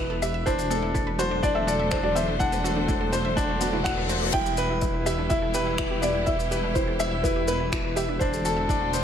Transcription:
0.00 0.44 E1 medium
0.00 0.46 E3 medium
0.00 0.46 B3 medium
0.00 0.49 E4 loud
0.00 0.46 G4 medium
0.00 0.46 B4 medium
0.00 0.48 B4 loud
0.00 0.49 B4 loud
0.00 0.22 E5 loud
0.10 0.15 A4 medium
0.22 0.30 G4 medium
0.22 0.45 E5 loud
0.22 shaker medium
0.34 0.42 E5 medium
0.46 4.31 E1 medium
0.46 4.34 D3 medium
0.46 0.69 D4 loud
0.46 0.54 E4 medium
0.46 1.46 C5 loud
0.46 kick loud
0.46 shaker medium
0.58 0.66 F#4 medium
0.58 shaker soft
0.70 4.34 A3 medium
0.70 0.82 B3 medium
0.70 0.94 A4 loud
0.70 shaker medium
0.82 0.91 E4 medium
0.94 1.18 D4 medium
0.94 1.00 E4 medium
0.94 kick loud
0.94 shaker medium
1.07 1.18 B4 medium
1.11 5.13 F#3 medium
1.19 1.30 F#4 medium
1.19 1.33 C5 loud
1.19 shaker medium
1.31 1.36 D4 medium
1.31 4.34 C5 medium
1.43 1.66 D4 loud
1.43 1.48 E4 medium
1.43 1.55 D5 loud
1.43 kick loud
1.43 shaker medium
1.55 1.60 A4 medium
1.55 1.68 E5 medium
1.67 1.75 F#4 medium
1.67 1.91 A4 loud
1.67 1.92 D5 medium
1.67 shaker medium
1.79 1.88 E5 medium
1.91 2.15 D4 medium
1.91 2.00 E4 medium
1.91 2.04 C5 loud
1.91 finger snap medium
1.91 kick loud
1.91 shaker medium
2.03 2.12 F#4 medium
2.03 2.15 D5 medium
2.15 2.27 B3 medium
2.15 2.39 C5 medium
2.15 2.41 E5 loud
2.15 shaker medium
2.28 2.36 E4 medium
2.39 2.63 D4 medium
2.39 2.45 E4 medium
2.39 3.82 F#5 loud
2.39 kick loud
2.39 shaker medium
2.52 2.64 B4 medium
2.52 shaker soft
2.64 2.76 F#4 loud
2.64 2.78 A4 medium
2.64 shaker medium
2.76 2.81 D4 medium
2.88 3.11 D4 medium
2.88 2.93 E4 medium
2.88 kick loud
2.88 shaker soft
3.01 3.05 A4 medium
3.13 3.21 F#4 medium
3.13 3.36 C5 loud
3.13 shaker medium
3.25 3.33 E5 medium
3.37 3.60 D4 loud
3.37 3.45 E4 medium
3.37 kick loud
3.37 reverse cymbal medium
3.37 shaker medium
3.49 3.57 F#4 medium
3.61 3.73 B3 medium
3.61 3.75 F#4 medium
3.61 shaker medium
3.73 3.81 E4 medium
3.84 3.90 E4 medium
3.84 4.08 F#4 medium
3.84 4.34 F#5 loud
3.84 finger snap medium
3.84 kick loud
3.84 shaker medium
3.97 4.09 B4 medium
4.09 4.21 F#4 loud
4.09 4.23 C5 medium
4.09 shaker medium
4.22 4.26 D4 medium
4.32 8.18 E1 medium
4.32 8.21 B2 medium
4.32 4.57 E4 loud
4.32 4.42 E4 medium
4.32 5.33 G5 loud
4.32 kick loud
4.32 crash medium
4.32 shaker medium
4.38 8.21 G3 medium
4.46 4.54 G4 medium
4.46 shaker medium
4.57 4.69 B3 medium
4.57 4.81 B4 loud
4.57 shaker medium
4.70 4.78 E4 medium
4.82 4.87 E4 medium
4.82 5.05 E4 medium
4.82 kick loud
4.82 shaker medium
4.87 8.86 E4 medium
4.94 5.06 B4 medium
5.03 8.21 G4 medium
5.03 5.18 G4 medium
5.03 5.20 E5 loud
5.03 shaker medium
5.18 5.23 D4 medium
5.29 5.35 E4 medium
5.29 5.53 E4 loud
5.29 6.05 E5 loud
5.29 kick loud
5.29 shaker medium
5.42 5.47 A4 medium
5.54 5.63 G4 medium
5.54 5.78 B4 loud
5.54 shaker medium
5.67 5.75 E5 medium
5.78 6.02 E4 medium
5.78 5.87 E4 medium
5.78 finger snap medium
5.78 kick loud
5.78 shaker medium
5.91 5.99 G4 medium
6.02 6.14 B3 medium
6.02 6.27 D5 medium
6.02 6.26 E5 medium
6.02 shaker medium
6.15 6.23 E4 medium
6.26 6.32 E4 medium
6.26 6.50 E4 medium
6.26 6.77 E5 loud
6.26 kick loud
6.26 shaker medium
6.39 6.51 B4 medium
6.39 shaker soft
6.51 6.63 G4 medium
6.51 6.65 B4 medium
6.51 shaker medium
6.63 6.68 D4 medium
6.74 6.80 E4 medium
6.74 6.98 E4 medium
6.74 7.25 C5 medium
6.74 kick loud
6.74 shaker medium
6.87 6.92 A4 medium
6.99 7.08 G4 medium
6.99 7.23 E5 loud
6.99 shaker medium
7.11 7.20 E5 medium
7.23 7.32 E4 medium
7.23 7.47 E4 loud
7.23 7.46 B4 medium
7.23 kick loud
7.23 shaker medium
7.36 7.44 G4 medium
7.47 7.60 B3 medium
7.47 7.93 B4 medium
7.47 7.71 B4 loud
7.47 shaker medium
7.60 7.68 E4 medium
7.72 7.77 E4 medium
7.72 7.96 E4 medium
7.72 finger snap medium
7.72 kick loud
7.72 shaker medium
7.84 7.96 B4 medium
7.96 8.08 G4 loud
7.96 8.10 E5 loud
7.96 shaker medium
8.08 8.13 D4 medium
8.19 9.03 E1 medium
8.19 9.03 D3 medium
8.19 8.44 D4 loud
8.19 8.25 E4 medium
8.19 9.03 C5 loud
8.19 kick loud
8.19 shaker medium
8.33 9.03 A3 medium
8.33 8.38 A4 medium
8.33 shaker soft
8.41 9.03 F#4 medium
8.41 8.53 F#4 medium
8.41 shaker medium
8.45 8.68 A4 loud
8.57 8.65 E5 medium
8.66 8.92 D4 loud
8.66 8.77 E4 medium
8.66 9.03 C5 medium
8.66 kick loud
8.70 shaker medium
8.81 8.89 F#4 medium
8.93 9.03 B3 medium
8.93 9.03 C5 medium
8.93 shaker medium

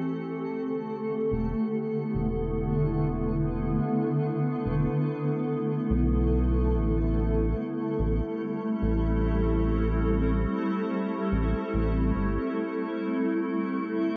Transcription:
0.00 14.17 A3 medium
0.00 1.78 G4 medium
0.00 14.17 A4 medium
0.07 6.74 D3 medium
0.40 6.74 B3 medium
0.69 14.17 E4 medium
1.32 1.54 E1 loud
2.15 3.79 E1 medium
4.66 4.87 E1 loud
5.90 6.75 B1 medium
6.74 7.54 A1 medium
6.74 13.41 G3 medium
7.40 13.41 C4 medium
7.99 8.21 A1 loud
8.82 10.46 A1 medium
11.32 11.54 A1 loud
11.74 12.12 A1 loud
12.16 12.37 G1 medium
13.41 14.17 D3 medium

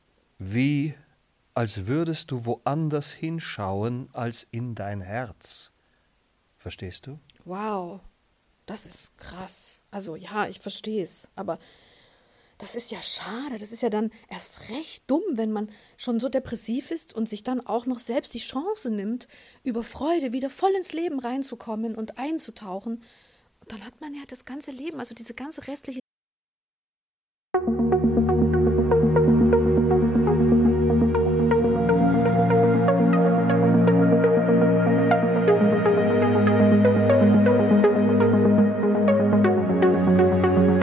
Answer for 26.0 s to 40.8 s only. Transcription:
27.54 31.47 D#2 medium
27.54 31.47 D#3 medium
27.54 31.47 A#3 medium
27.54 31.47 F#4 medium
27.54 27.63 F#4 medium
27.54 39.40 A#4 medium
27.67 27.75 A#3 medium
27.79 27.88 A#3 medium
27.92 28.00 F#4 medium
28.04 28.13 A#3 medium
28.17 28.25 A#3 medium
28.29 28.38 F#4 medium
28.42 28.50 A#3 medium
28.53 28.62 F#4 medium
28.66 28.75 A#3 medium
28.78 28.87 A#3 medium
28.91 28.99 A#4 medium
29.03 29.12 A#3 medium
29.16 29.24 A#4 medium
29.28 29.37 A#3 medium
29.41 29.49 A#3 medium
29.53 29.62 A#4 medium
29.66 29.74 A#3 medium
29.78 29.87 A#3 medium
29.91 29.99 F#4 medium
30.02 30.11 A#3 medium
30.15 30.23 A#3 medium
30.27 30.36 G#4 medium
30.40 30.48 A#3 medium
30.52 30.61 A#3 medium
30.65 30.73 A#3 medium
30.90 30.98 A#3 medium
31.02 31.11 A#3 medium
31.15 31.23 A#4 medium
31.26 31.35 A#3 medium
31.39 31.47 A#3 medium
31.51 35.44 A#2 medium
31.51 35.44 F3 medium
31.51 35.44 C#4 medium
31.51 31.60 A#4 medium
31.51 33.47 F5 medium
31.64 31.72 A#3 medium
31.76 31.85 A#3 medium
31.89 31.97 A#4 medium
32.01 32.10 A#3 medium
32.14 32.22 A#3 medium
32.25 32.34 A#4 medium
32.39 32.47 A#3 medium
32.50 32.59 A#4 medium
32.63 32.71 A#3 medium
32.75 32.84 A#3 medium
32.88 32.96 C#5 medium
33.00 33.09 A#3 medium
33.13 33.21 D#5 medium
33.25 33.34 A#3 medium
33.38 33.46 A#3 medium
33.49 33.58 C#5 medium
33.49 39.40 D#5 medium
33.63 33.71 A#3 medium
33.74 33.83 A#3 medium
33.87 33.95 A#4 medium
33.99 34.08 A#3 medium
34.12 34.20 A#3 medium
34.24 34.33 A#4 medium
34.37 34.45 A#3 medium
34.49 34.58 A#3 medium
34.62 34.70 A#3 medium
34.86 34.95 A#3 medium
34.98 35.07 A#3 medium
35.11 35.19 F5 medium
35.23 35.32 A#3 medium
35.36 35.44 A#3 medium
35.48 39.40 G#2 medium
35.48 39.40 G#3 medium
35.48 39.40 B3 medium
35.48 35.57 G#4 medium
35.61 35.69 G#3 medium
35.72 35.82 G#3 medium
35.86 35.94 G#4 medium
35.97 36.06 G#3 medium
36.10 36.18 G#3 medium
36.22 36.31 G#4 medium
36.35 36.43 G#3 medium
36.47 36.56 G#4 medium
36.60 36.68 G#3 medium
36.72 36.81 G#3 medium
36.85 36.93 B4 medium
36.96 37.05 G#3 medium
37.10 37.18 C#5 medium
37.21 37.30 G#3 medium
37.34 37.42 G#3 medium
37.46 37.55 B4 medium
37.59 37.67 G#3 medium
37.71 37.80 G#3 medium
37.84 37.92 G#4 medium
37.96 38.05 G#3 medium
38.09 38.17 G#3 medium
38.20 38.29 A#4 medium
38.33 38.42 G#3 medium
38.45 38.54 G#3 medium
38.58 38.66 G#3 medium
38.83 38.91 G#3 medium
38.95 39.04 G#3 medium
39.08 39.16 C#5 medium
39.20 39.29 G#3 medium
39.33 39.41 G#3 medium
39.44 40.82 F#2 medium
39.44 40.82 F#3 medium
39.44 40.82 C#4 medium
39.44 39.53 F#4 medium
39.44 40.82 G#4 medium
39.44 40.82 C#5 medium
39.57 39.66 F#3 medium
39.69 39.78 F#3 medium
39.82 39.90 F#4 medium
39.94 40.03 F#3 medium
40.07 40.15 F#3 medium
40.19 40.28 F#4 medium
40.32 40.40 F#3 medium
40.44 40.53 F#4 medium
40.57 40.65 F#3 medium
40.68 40.77 F#3 medium

